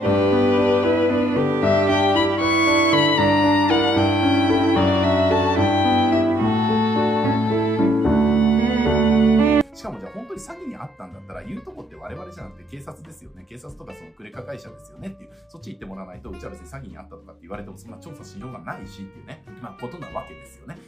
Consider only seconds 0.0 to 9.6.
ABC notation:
X:1
M:6/8
L:1/8
Q:3/8=75
K:G
V:1 name="Violin"
B4- B z | [K:D] e g b c'2 b | _b2 f g3 | d e a g2 e |
A4- A z | f6 |]
V:2 name="Cello"
G3 E D G- | [K:D] G3 E3 | D3 E3 | F3 E3 |
F3 C E G, | A,2 B, A,2 D |]
V:3 name="Grand piano"
G,, B, D B B, D, | [K:D] G,, D E B D D, | G,, D [E_B] G,, C [EA] | F,, D [FA] G,, B, [EG] |
A,, A, [DF] A,, A, [CE] | [D,,A,DF]3 [D,,A,DF]3 |]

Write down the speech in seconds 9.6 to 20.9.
しかもじゃあ本当に詐欺にあったんだったら、言うとこって我々じゃなくて警察ですよね。警察とかそのクレカ会社ですよねっていう、そっち行ってもらわないと、うちは別に詐欺にあったとかって言われても、そんな調査しようがないしっていうね、まあ、ことなわけですよね。